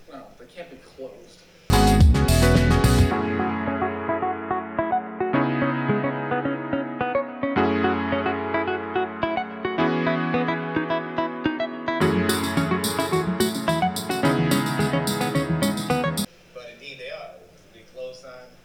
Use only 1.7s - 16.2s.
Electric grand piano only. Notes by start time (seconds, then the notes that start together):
1.72 B3 C#4 F#4 G#4
2.14 B3 C#4 F#4 G#4
2.42 B3 C#4 F#4 B4
2.70 B3 C#4 F#4 G#4
2.84 B3 C#4 F#4 G#4
3.11 F#2 A3 C#4 E4 G#4
5.33 C#3 B3 D#4 E4 G#4
7.56 F#2 A3 C#4 E4 G#4
9.78 E3 B3 C#4 F#4 G#4
12.00 F#2 A3 C#4 E4 G#4
14.23 C#3 B3 D#4 E4 G#4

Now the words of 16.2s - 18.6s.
But indeed they are. There's a big close sign